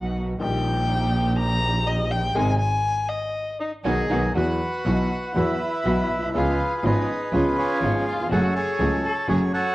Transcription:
0.00 0.31 B1 medium
0.00 0.32 B1 medium
0.00 0.32 B2 medium
0.00 0.31 D#3 medium
0.00 0.32 F#3 medium
0.00 0.31 B3 medium
0.00 0.32 B3 soft
0.00 0.31 D#4 medium
0.00 0.31 F#4 medium
0.00 0.33 F#4 medium
0.00 0.14 F#5 medium
0.39 2.26 A#1 medium
0.39 2.26 A#2 medium
0.39 2.25 D#3 medium
0.39 2.25 G3 medium
0.39 2.26 A#3 medium
0.39 2.26 A#3 soft
0.39 2.26 D#4 medium
0.39 2.26 G4 medium
0.39 2.27 G4 medium
0.39 1.34 G5 loud
1.39 1.88 A#5 loud
1.87 2.13 D#5 medium
2.11 2.37 G5 medium
2.35 2.54 G#1 medium
2.35 2.51 C3 medium
2.35 2.51 D#3 loud
2.35 2.51 G#3 medium
2.35 2.51 C4 medium
2.35 2.51 D#4 medium
2.35 2.51 G#4 medium
2.35 2.59 G#5 medium
2.60 3.10 G#5 loud
3.09 3.60 D#5 medium
3.60 3.72 D#4 medium
3.60 3.71 D#5 medium
3.85 4.04 B1 medium
3.85 4.02 B2 medium
3.85 4.02 D#3 medium
3.85 4.01 F#3 medium
3.85 4.01 B3 medium
3.85 4.01 D#4 medium
3.85 4.01 F#4 medium
3.85 4.32 G#4 medium
3.85 4.33 D#5 medium
3.85 4.32 G#5 medium
4.10 4.29 B1 medium
4.10 4.27 B2 medium
4.10 4.27 D#3 medium
4.10 4.27 F#3 medium
4.10 4.26 B3 medium
4.10 4.26 D#4 medium
4.10 4.26 F#4 medium
4.34 4.56 E2 medium
4.34 4.57 E2 medium
4.34 4.57 E3 medium
4.34 4.57 F#3 medium
4.34 4.56 B3 medium
4.34 4.57 B3 medium
4.34 4.56 E4 medium
4.34 4.57 F#4 medium
4.34 5.32 F#4 medium
4.34 5.33 B4 medium
4.34 5.39 F#5 medium
4.85 5.07 B1 medium
4.85 5.07 B2 medium
4.85 5.07 E3 medium
4.85 5.07 F#3 medium
4.85 5.06 B3 medium
4.85 5.07 B3 medium
4.85 5.07 E4 medium
4.85 5.07 F#4 medium
5.35 5.56 E2 medium
5.35 5.57 E2 medium
5.35 5.57 E3 medium
5.35 5.57 F#3 medium
5.35 5.56 B3 medium
5.35 5.57 B3 medium
5.35 5.56 E4 medium
5.35 6.30 E4 medium
5.35 5.56 F#4 medium
5.35 5.57 F#4 medium
5.35 6.31 B4 medium
5.35 6.38 E5 medium
5.84 6.06 B1 medium
5.84 6.06 B2 medium
5.84 6.06 E3 medium
5.84 6.06 F#3 medium
5.84 6.06 B3 medium
5.84 6.06 E4 medium
5.84 6.06 F#4 medium
6.09 6.33 B1 soft
6.17 6.23 A#1 soft
6.22 6.28 B1 medium
6.29 6.35 C2 medium
6.34 6.55 C#2 medium
6.34 6.55 C#3 medium
6.34 6.55 F3 medium
6.34 6.55 B3 medium
6.34 6.55 C#4 medium
6.34 6.55 F4 medium
6.34 6.74 F4 medium
6.34 6.56 G#4 medium
6.34 6.84 G#4 medium
6.34 6.84 B4 medium
6.34 6.75 F5 medium
6.78 6.84 F4 soft
6.78 6.84 F5 medium
6.83 7.04 G#1 medium
6.83 7.05 G#1 medium
6.83 7.05 G#2 medium
6.83 7.04 F3 medium
6.83 7.04 B3 medium
6.83 7.05 C#4 medium
6.83 7.30 D#4 medium
6.83 7.05 F4 medium
6.83 7.05 G#4 medium
6.83 7.32 G#4 medium
6.83 7.79 B4 medium
6.83 7.30 D#5 medium
7.32 7.53 C#2 medium
7.32 7.54 C#2 medium
7.32 7.54 C#3 medium
7.32 7.54 F3 medium
7.32 7.53 B3 medium
7.32 7.54 B3 medium
7.32 7.53 C#4 medium
7.32 7.54 C#4 medium
7.32 7.45 C#4 medium
7.32 7.53 F4 medium
7.32 7.57 F4 medium
7.32 7.54 G#4 medium
7.32 7.57 G#4 medium
7.32 7.45 C#5 medium
7.58 8.04 C#4 medium
7.58 8.27 F4 medium
7.58 8.28 G#4 medium
7.58 8.08 C#5 medium
7.81 8.02 G#1 medium
7.81 8.03 G#1 medium
7.81 8.03 G#2 medium
7.81 8.02 F3 medium
7.81 8.02 B3 medium
7.81 8.03 B3 medium
7.81 8.02 C#4 medium
7.81 8.03 C#4 medium
7.81 8.02 F4 medium
7.81 8.03 G#4 medium
8.07 8.30 F4 medium
8.07 8.30 F5 medium
8.13 8.19 D#2 soft
8.20 8.25 E2 medium
8.26 8.31 F2 medium
8.30 8.51 F#1 medium
8.30 8.52 F#2 medium
8.30 8.52 F#3 medium
8.30 8.51 A3 medium
8.30 8.52 A3 medium
8.30 8.52 C#4 medium
8.30 8.51 F#4 medium
8.30 8.54 F#4 medium
8.30 8.51 G#4 medium
8.30 8.52 G#4 medium
8.30 9.25 A4 medium
8.30 8.54 C#5 medium
8.30 8.54 F#5 medium
8.56 9.01 G#4 medium
8.56 9.28 C#5 medium
8.56 9.06 G#5 medium
8.79 9.00 C#2 medium
8.79 9.00 C#3 medium
8.79 9.00 F#3 medium
8.79 9.00 A3 medium
8.79 9.00 C#4 medium
8.79 9.00 F#4 medium
8.79 9.00 G#4 medium
9.04 9.27 A4 medium
9.04 9.27 A5 medium
9.28 9.49 F#1 medium
9.28 9.49 F#2 medium
9.28 9.49 F#3 medium
9.28 9.49 A3 medium
9.28 9.49 C#4 medium
9.28 9.49 F#4 medium
9.28 9.49 G#4 medium
9.28 9.40 G#4 medium
9.28 9.52 C#5 medium
9.28 9.40 G#5 medium
9.54 9.75 F#4 medium
9.54 9.75 A4 medium
9.54 9.75 C#5 medium
9.54 9.75 F#5 loud

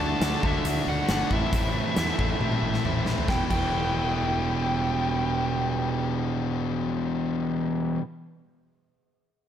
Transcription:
0.00 0.13 D2 medium
0.00 0.20 D3 medium
0.00 0.22 A3 medium
0.00 0.22 D4 medium
0.00 0.22 F#4 medium
0.00 0.45 A5 medium
0.20 0.35 D2 medium
0.20 0.65 D3 medium
0.20 0.45 A3 loud
0.20 0.44 D4 loud
0.20 0.42 F#4 medium
0.20 snare loud
0.20 closed hi-hat medium
0.43 0.57 D2 medium
0.43 1.08 A3 soft
0.43 1.09 D4 medium
0.43 1.10 F#4 medium
0.43 0.85 E5 medium
0.43 kick medium
0.64 0.78 D2 medium
0.64 1.09 D3 medium
0.64 0.89 A3 medium
0.64 0.88 D4 medium
0.64 0.87 F#4 medium
0.64 closed hi-hat medium
0.87 1.01 D2 medium
0.87 1.31 A3 medium
0.87 1.31 D4 medium
0.87 1.30 F#4 medium
0.87 1.10 F#5 medium
1.09 1.23 G1 medium
1.09 1.30 D3 medium
1.09 1.30 A3 medium
1.09 1.30 D4 medium
1.09 1.31 F#4 medium
1.09 1.31 F#5 medium
1.09 snare loud
1.09 closed hi-hat medium
1.31 1.45 A1 medium
1.31 1.52 A2 medium
1.31 1.53 E3 medium
1.31 1.53 A3 medium
1.31 1.54 C4 medium
1.31 1.54 E4 medium
1.31 3.03 E5 medium
1.31 kick medium
1.52 1.80 A1 medium
1.52 1.96 A2 medium
1.52 1.97 E3 medium
1.52 1.77 A3 medium
1.52 1.76 C4 medium
1.52 1.74 E4 loud
1.52 kick loud
1.52 closed hi-hat medium
1.75 1.97 A3 medium
1.75 1.98 C4 medium
1.75 1.98 E4 medium
1.96 2.11 E2 medium
1.96 2.41 A2 medium
1.96 2.41 E3 medium
1.96 2.19 A3 medium
1.96 2.19 C4 medium
1.96 2.17 E4 medium
1.96 snare medium
1.96 closed hi-hat soft
2.19 2.33 A1 medium
2.19 2.84 A3 medium
2.19 2.85 C4 soft
2.19 2.86 E4 medium
2.19 kick medium
2.40 2.54 A1 medium
2.40 2.84 A2 medium
2.40 2.84 E3 medium
2.40 2.63 A3 medium
2.40 2.62 C4 medium
2.40 2.62 E4 medium
2.40 high tom medium
2.52 high tom soft
2.63 2.77 A1 medium
2.63 3.07 A3 medium
2.63 3.06 C4 soft
2.63 3.04 E4 medium
2.74 snare soft
2.84 3.12 A1 medium
2.84 3.27 E3 medium
2.84 3.07 A3 medium
2.84 3.07 C4 medium
2.84 3.06 E4 medium
2.84 mid tom medium
3.06 3.28 A3 soft
3.06 3.28 C4 medium
3.06 3.27 E4 medium
3.06 snare medium
3.18 floor tom medium
3.28 3.40 E1 medium
3.28 3.50 E2 medium
3.28 3.51 B2 medium
3.28 3.52 E3 medium
3.28 3.52 G3 medium
3.28 3.53 B3 medium
3.28 3.41 G5 medium
3.28 kick medium
3.28 snare medium
3.32 3.54 E4 medium
3.50 7.97 E1 medium
3.50 8.00 E2 medium
3.50 8.01 B2 medium
3.50 8.02 E3 medium
3.50 8.03 G3 medium
3.50 8.03 B3 medium
3.50 7.56 G5 medium
3.50 kick medium
3.50 crash medium
3.54 8.04 E4 medium

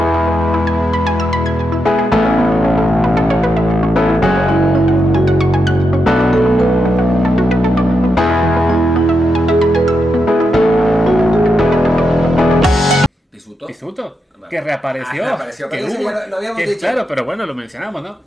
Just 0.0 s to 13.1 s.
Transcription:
0.00 1.82 E2 medium
0.00 4.18 B2 medium
0.00 0.59 G#3 medium
0.00 2.09 G#3 medium
0.00 0.08 G#3 medium
0.00 0.59 B3 medium
0.00 0.59 E4 medium
0.00 2.09 E4 medium
0.00 0.59 G#4 loud
0.14 0.21 E4 medium
0.27 0.34 B3 medium
0.54 0.61 E4 medium
0.67 0.74 G#5 medium
0.93 1.00 B5 medium
1.07 1.13 G#5 medium
1.20 1.26 E6 medium
1.33 1.40 B5 medium
1.46 1.53 G#6 medium
1.72 1.79 E4 medium
1.85 2.03 G#3 medium
1.85 1.92 B3 medium
1.85 2.03 B3 medium
1.85 2.03 E4 medium
1.85 2.03 G#4 medium
1.99 2.05 G#4 medium
2.12 4.18 A1 medium
2.12 2.18 A3 medium
2.12 4.20 A3 medium
2.12 2.82 B3 medium
2.12 2.83 C#4 medium
2.12 4.20 C#4 medium
2.12 2.83 E4 medium
2.12 2.83 A4 medium
2.25 2.32 C#4 medium
2.38 2.45 B3 medium
2.64 2.71 C#4 medium
2.78 2.84 A4 medium
3.04 3.11 B4 medium
3.17 3.24 A4 loud
3.30 3.37 C#5 medium
3.43 3.50 B4 medium
3.57 3.63 E5 medium
3.83 3.90 C#4 medium
3.96 4.14 B3 medium
3.96 4.03 B3 medium
3.96 4.14 C#4 medium
3.96 4.14 E4 medium
3.96 4.14 A4 medium
4.09 4.16 E4 medium
4.22 6.03 F#1 medium
4.22 6.05 C#3 medium
4.22 4.29 F#3 medium
4.22 4.93 G#3 medium
4.22 6.05 G#3 medium
4.22 4.93 C#4 medium
4.22 4.93 F#4 medium
4.22 6.05 F#4 medium
4.22 4.93 G#4 medium
4.35 4.42 C#4 medium
4.48 4.55 G#3 medium
4.48 4.73 E4 medium
4.75 4.82 C#4 medium
4.75 5.12 E4 medium
4.88 4.95 F#5 medium
5.14 6.36 F#4 medium
5.14 5.21 G#5 medium
5.27 5.34 F#5 medium
5.41 5.47 C#6 medium
5.54 5.60 G#5 medium
5.67 5.74 F#6 medium
5.93 6.00 C#4 medium
6.06 8.13 B1 medium
6.06 11.55 B2 medium
6.06 6.13 A3 medium
6.06 8.15 A3 medium
6.06 6.91 B3 medium
6.06 6.91 D4 medium
6.06 8.15 D4 medium
6.06 6.91 F#4 medium
6.06 6.91 A4 loud
6.19 6.26 D4 medium
6.33 6.39 F#3 medium
6.33 6.60 A4 loud
6.46 6.53 B3 medium
6.59 6.66 A3 medium
6.59 8.13 B4 medium
6.85 6.92 B3 medium
6.99 7.05 F#4 medium
7.25 7.32 A4 medium
7.38 7.45 F#4 medium
7.51 7.58 B4 medium
7.64 7.71 A4 medium
7.77 7.84 D5 medium
8.04 8.11 B3 medium
8.17 10.24 E2 medium
8.17 9.01 G#3 medium
8.17 8.24 G#3 medium
8.17 10.52 G#3 medium
8.17 9.01 B3 medium
8.17 10.52 E4 medium
8.17 9.01 E4 medium
8.17 9.01 G#4 loud
8.30 8.37 E4 medium
8.43 8.50 E3 medium
8.56 8.63 B3 medium
8.69 8.76 G#3 medium
8.69 8.94 E4 medium
8.96 9.03 B3 medium
8.96 9.50 E4 medium
9.09 9.16 E5 medium
9.35 9.42 G#5 medium
9.48 9.76 G#4 medium
9.48 9.55 E5 medium
9.61 9.68 B5 medium
9.75 10.50 B4 loud
9.75 9.81 G#5 medium
9.88 9.95 E6 medium
10.14 10.21 B3 medium
10.27 10.45 G#3 medium
10.27 10.34 G#3 medium
10.27 10.45 B3 medium
10.27 10.45 E4 medium
10.27 10.45 G#4 medium
10.40 10.47 E4 medium
10.53 11.57 A1 medium
10.53 10.60 E3 medium
10.53 11.58 A3 medium
10.53 11.24 B3 medium
10.53 11.25 C#4 medium
10.53 11.58 C#4 medium
10.53 11.25 E4 medium
10.53 11.25 A4 medium
10.53 11.08 A4 loud
10.67 10.73 B3 medium
10.80 10.87 A3 medium
11.06 11.13 B3 medium
11.06 11.34 F#4 medium
11.19 11.26 E4 medium
11.33 12.08 G#4 medium
11.46 11.53 A4 medium
11.59 12.62 E1 medium
11.59 12.63 D3 medium
11.59 12.63 G#3 medium
11.59 12.22 B3 medium
11.59 12.22 D4 medium
11.59 11.66 E4 loud
11.59 12.22 E4 medium
11.59 12.63 E4 medium
11.59 12.22 G#4 medium
11.72 11.79 B4 medium
11.85 11.92 G#4 medium
11.98 12.05 D5 medium
12.25 12.31 B3 medium
12.38 12.45 G#3 medium
12.38 12.56 B3 medium
12.38 12.56 D4 medium
12.38 12.56 E4 medium
12.38 12.56 G#4 medium
12.51 12.58 D4 medium
12.64 13.06 F#1 loud
12.64 13.06 F#3 loud
12.64 13.06 G#3 medium
12.64 13.06 C#4 medium
12.64 12.73 F#4 medium
12.64 13.06 F#4 medium
12.64 13.06 G#4 loud
12.64 kick loud
12.64 closed hi-hat medium
12.64 crash loud
12.91 13.02 F#5 medium
12.91 muted clean electric guitar stroke soft
12.91 closed hi-hat medium

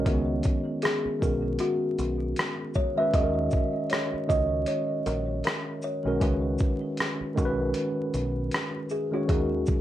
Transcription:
0.05 0.40 C#2 loud
0.05 0.95 D#3 medium
0.05 0.95 G#3 medium
0.05 0.97 B3 medium
0.05 0.95 C#4 medium
0.05 0.96 F#4 medium
0.05 0.85 A#4 medium
0.05 kick loud
0.05 closed hi-hat medium
0.43 kick loud
0.43 closed hi-hat medium
0.43 shaker medium
0.82 1.62 G#4 medium
0.82 cross-stick loud
0.82 closed hi-hat medium
1.06 muted picked electric bass stroke soft
1.19 1.56 B1 medium
1.19 2.37 D#3 medium
1.19 2.38 G#3 medium
1.19 2.38 C#4 medium
1.19 2.39 F#4 medium
1.19 2.39 A#4 medium
1.19 kick medium
1.19 shaker medium
1.59 2.71 F#4 medium
1.59 closed hi-hat medium
1.99 2.33 B1 medium
1.99 closed hi-hat soft
1.99 shaker soft
2.36 cross-stick loud
2.36 closed hi-hat medium
2.74 2.98 C#5 loud
2.74 kick medium
2.74 shaker soft
2.96 3.09 D#3 medium
2.96 3.10 G#3 medium
2.96 3.10 C#4 medium
2.96 3.10 F#4 medium
2.96 3.11 B4 medium
2.96 3.14 E5 medium
3.13 3.48 D#2 loud
3.13 4.02 D#3 medium
3.13 4.03 G#3 medium
3.13 4.03 C#4 medium
3.13 4.04 F#4 medium
3.13 3.23 G#4 medium
3.13 3.93 D#5 medium
3.13 kick loud
3.13 closed hi-hat medium
3.23 4.08 A#4 medium
3.51 kick loud
3.51 shaker medium
3.90 4.30 C#5 loud
3.90 cross-stick loud
3.90 closed hi-hat medium
4.14 muted picked electric bass stroke soft
4.27 4.64 C#2 medium
4.27 5.45 D#3 medium
4.27 5.46 G#3 medium
4.27 5.46 C#4 medium
4.27 5.46 F#4 medium
4.27 5.47 C#5 medium
4.27 4.69 D#5 medium
4.27 kick medium
4.27 shaker soft
4.66 4.85 C#5 medium
4.66 closed hi-hat medium
5.06 5.41 A#1 medium
5.06 5.44 A#4 medium
5.06 closed hi-hat soft
5.06 shaker soft
5.44 5.62 A#4 medium
5.44 cross-stick loud
5.44 closed hi-hat medium
5.82 6.01 C#5 medium
5.82 shaker soft
6.04 6.20 B1 medium
6.04 6.17 D#3 medium
6.04 6.17 G#3 medium
6.04 6.18 C#4 medium
6.04 6.18 F#4 medium
6.04 6.19 A#4 medium
6.19 6.56 C#2 loud
6.19 7.09 D#3 medium
6.19 7.10 G#3 medium
6.19 7.10 C#4 medium
6.19 7.11 F#4 medium
6.19 7.33 B4 medium
6.19 7.11 B4 medium
6.19 kick loud
6.19 closed hi-hat medium
6.58 kick loud
6.58 shaker medium
6.97 cross-stick loud
6.97 closed hi-hat medium
7.21 muted picked electric bass stroke soft
7.34 7.72 B1 medium
7.34 8.53 D#3 medium
7.34 8.53 G#3 medium
7.34 8.54 C#4 medium
7.34 8.54 F#4 medium
7.34 7.45 A#4 medium
7.34 kick medium
7.34 shaker soft
7.45 8.58 B4 loud
7.74 closed hi-hat medium
8.14 8.48 B1 medium
8.14 closed hi-hat soft
8.14 shaker soft
8.51 cross-stick loud
8.51 closed hi-hat medium
8.89 9.14 G#4 medium
8.89 shaker soft
9.11 9.24 D#3 medium
9.11 9.25 G#3 medium
9.11 9.25 C#4 medium
9.11 9.28 F#4 medium
9.11 9.26 F#4 medium
9.11 9.26 C#5 medium
9.27 9.64 D#2 loud
9.27 9.81 D#3 medium
9.27 9.81 G#3 medium
9.27 9.81 C#4 medium
9.27 9.81 F#4 medium
9.27 9.81 G#4 medium
9.27 9.81 A#4 medium
9.27 kick medium
9.27 closed hi-hat medium
9.66 kick loud
9.66 shaker medium

